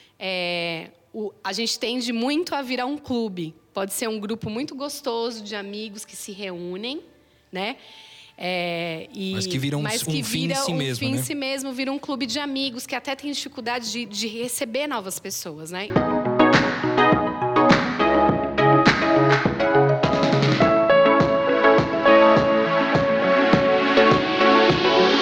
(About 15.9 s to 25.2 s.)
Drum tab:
CP |------------x-----------------------x-----------|------------x--------x--------------------------|------------------------------------------------|------------------------------------------------|
SD |------------o-----------------------o-----------|------------o-----------------------o-o-o-o-o-o-|o-----------o-----------o-----------o-----------|o-----------o-----------o-----------o-----------|
BD |o-----------o-----------o-----------o-----------|o-----------o-----------o-----------o-----------|o-----------o-----------o-----------o-----------|o-----------o-----------o-----------o-----------|